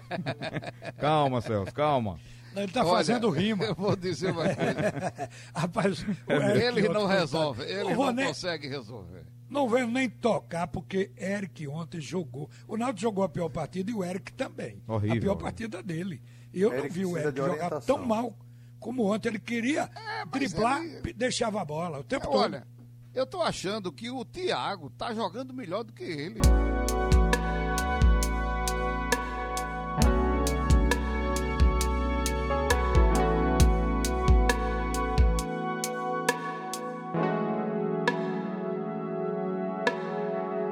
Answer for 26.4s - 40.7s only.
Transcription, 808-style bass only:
X:1
M:4/4
L:1/16
Q:"Swing 16ths" 1/4=67
K:A
V:1 name="808-style bass" clef=bass
A,,,3 A,,,3 C,, A,,,8- A,,, | B,,,3 B,,,4 B,,,4 C,, B,,, A,,,2 B,,, | A,,,2 B,,, A,,,4 A,,, z8 | z16 |]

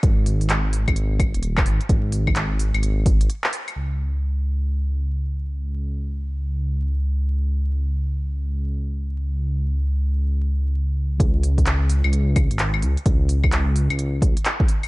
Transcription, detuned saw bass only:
X:1
M:4/4
L:1/16
Q:"Swing 16ths" 1/4=129
K:C#dor
V:1 name="Detuned saw bass" clef=bass
G,,,6- G,,, G,,,4 D,,,3 G,,, z | G,,,6- G,,, G,,, G,,,4 z4 | C,,16- | C,,16- |
C,,16- | C,,16 | C,,6- C,, C,,4 G,,,3 C,, z | C,,6- C,, C,,4 z4 z |]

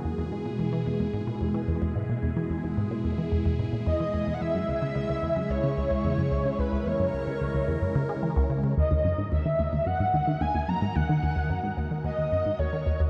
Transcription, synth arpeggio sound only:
X:1
M:4/4
L:1/16
Q:1/4=110
K:Ebphr
V:1 name="Synth arpeggio sound" clef=bass
=E,, E,, ^G,, B,, E,, =E, E,, E,, G,, B,, E,, E, E,, E,, G,, B,, | =E,, =E, E,, E,, ^G,, B,, E,, E, E,, E,, G,, B,, E,, E, E,, E,, | F,, G,, D,, D, D,, D,, F,, G,, D,, D, D,, D,, F,, G,, D,, D, | D,, D,, F,, G,, D,, D, D,, D,, F,, G,, D, A, F, D,, D, D, |
E,, E,, G,, A,, E,, E, E,, E,, G,, A,, E,, E, E,, E,, G,, A,, | E,, E, E,, E,, G,, A,, E,, E, E,, E,, G,, A,, E,, E, E,, E,, |]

